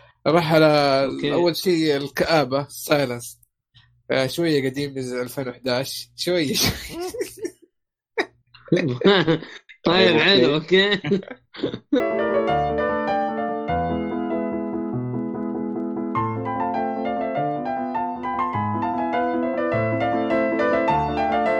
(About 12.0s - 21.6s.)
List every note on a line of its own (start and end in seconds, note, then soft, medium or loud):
12.00 12.18 C#5 medium
12.00 12.17 E5 loud
12.10 12.24 A3 medium
12.10 12.25 E4 medium
12.10 12.25 G4 medium
12.19 12.34 A#4 medium
12.19 12.34 D5 medium
12.28 12.43 A3 medium
12.28 12.43 E4 medium
12.28 12.44 G4 medium
12.34 12.49 A4 medium
12.34 12.49 C#5 medium
12.47 12.68 D2 medium
12.47 12.76 D5 medium
12.47 12.66 F5 loud
12.69 12.83 A3 medium
12.69 12.84 D4 soft
12.69 12.84 A4 soft
12.78 13.07 B4 medium
12.78 13.07 D5 medium
12.89 13.03 A3 soft
12.89 13.03 D4 medium
12.89 13.04 A4 medium
13.07 13.23 A3 soft
13.07 13.24 D4 soft
13.07 13.24 A4 medium
13.07 13.36 D5 medium
13.07 13.26 G5 loud
13.28 13.43 A3 soft
13.28 13.43 D4 soft
13.28 13.44 A4 medium
13.37 13.67 D5 medium
13.37 13.66 F5 medium
13.48 13.63 A3 soft
13.48 13.64 D4 soft
13.48 13.64 A4 soft
13.68 13.89 E2 medium
13.68 14.27 B4 medium
13.68 14.30 F5 medium
13.89 14.04 G#3 soft
13.89 14.04 B3 soft
13.89 14.05 E4 soft
14.11 14.25 G#3 soft
14.11 14.26 B3 soft
14.11 14.26 E4 soft
14.30 14.46 G#3 soft
14.30 14.46 B3 soft
14.30 14.46 E4 soft
14.30 15.81 B4 soft
14.30 15.80 E5 medium
14.52 14.66 G#3 soft
14.52 14.66 B3 soft
14.52 14.67 E4 soft
14.73 14.87 G#3 soft
14.73 14.87 B3 soft
14.73 14.88 E4 soft
14.93 15.13 B2 soft
15.13 15.28 G#3 soft
15.13 15.28 B3 soft
15.13 15.28 E4 soft
15.34 15.48 G#3 soft
15.34 15.49 B3 soft
15.34 15.49 E4 soft
15.54 15.69 G#3 soft
15.54 15.69 B3 soft
15.54 15.69 E4 soft
15.75 15.90 G#3 soft
15.75 15.90 B3 soft
15.75 15.90 E4 soft
15.96 16.10 G#3 soft
15.96 16.11 B3 soft
15.96 16.11 E4 soft
16.15 16.35 A2 medium
16.15 16.44 A5 medium
16.15 16.33 C6 medium
16.36 16.50 A3 soft
16.36 16.50 C4 soft
16.36 16.51 F4 soft
16.45 16.60 G5 medium
16.45 16.61 B5 medium
16.55 16.70 A3 soft
16.55 16.70 C4 soft
16.55 16.70 F4 soft
16.60 16.75 F5 medium
16.60 16.75 A5 medium
16.74 16.89 A3 soft
16.74 16.90 C4 soft
16.74 16.90 F4 soft
16.74 17.04 E5 medium
16.74 17.02 G5 medium
16.96 17.10 A3 soft
16.96 17.10 C4 soft
16.96 17.11 F4 soft
17.05 17.20 D5 medium
17.05 17.20 F5 medium
17.16 17.30 A3 soft
17.16 17.31 C4 soft
17.16 17.31 F4 soft
17.21 17.35 C5 medium
17.21 17.36 E5 medium
17.35 17.55 D3 medium
17.35 17.64 D5 medium
17.35 17.53 F5 medium
17.56 17.70 B3 soft
17.56 17.70 F4 soft
17.65 17.94 E5 medium
17.65 17.92 G5 medium
17.76 17.90 B3 soft
17.76 17.90 F4 soft
17.95 18.09 B3 soft
17.95 18.10 F4 soft
17.95 18.23 F5 medium
17.95 18.21 A5 medium
18.15 18.29 B3 soft
18.15 18.29 F4 soft
18.23 18.38 G5 medium
18.23 18.38 B5 medium
18.34 18.48 B3 soft
18.34 18.48 F4 soft
18.39 18.53 A5 medium
18.39 18.53 C6 medium
18.53 18.73 G#2 medium
18.53 18.81 G#5 medium
18.53 18.82 B5 medium
18.73 18.87 B3 soft
18.73 18.88 E4 soft
18.82 18.97 F5 medium
18.82 18.97 A5 medium
18.93 19.07 B3 soft
18.93 19.07 E4 soft
18.98 19.12 E5 medium
18.98 19.12 G#5 medium
19.13 19.28 B3 soft
19.13 19.28 E4 medium
19.13 19.41 B4 medium
19.13 19.30 F5 medium
19.33 19.47 B3 soft
19.33 19.47 E4 soft
19.43 19.57 C5 medium
19.43 19.57 E5 medium
19.53 19.67 B3 medium
19.53 19.67 E4 medium
19.57 19.72 B4 medium
19.57 19.72 D5 medium
19.72 19.91 A2 medium
19.72 19.99 C5 medium
19.72 20.01 E5 medium
19.91 20.05 A3 soft
19.91 20.06 C4 soft
19.91 20.06 E4 soft
20.00 20.28 D5 medium
20.00 20.27 F5 loud
20.12 20.25 A3 medium
20.12 20.26 C4 medium
20.12 20.26 E4 medium
20.30 20.44 A3 medium
20.30 20.45 C4 medium
20.30 20.45 E4 medium
20.30 20.58 C5 medium
20.30 20.59 E5 loud
20.51 20.65 A3 medium
20.51 20.65 C4 medium
20.51 20.65 E4 medium
20.59 20.73 B4 medium
20.59 20.74 D5 loud
20.70 20.84 A3 medium
20.70 20.84 C4 medium
20.70 20.84 E4 medium
20.70 20.88 E5 loud
20.75 20.88 C5 medium
20.88 21.08 D2 medium
20.88 21.16 F5 medium
20.88 21.18 A5 loud
21.08 21.22 A3 medium
21.08 21.22 D4 medium
21.08 21.22 F4 medium
21.17 21.32 E5 medium
21.17 21.32 G5 medium
21.28 21.42 A3 medium
21.28 21.42 D4 medium
21.28 21.42 F4 medium
21.28 21.47 F5 loud
21.33 21.47 D5 medium
21.46 21.60 A3 medium
21.46 21.60 D4 medium
21.46 21.60 F4 medium
21.46 21.60 C5 medium
21.46 21.60 E5 loud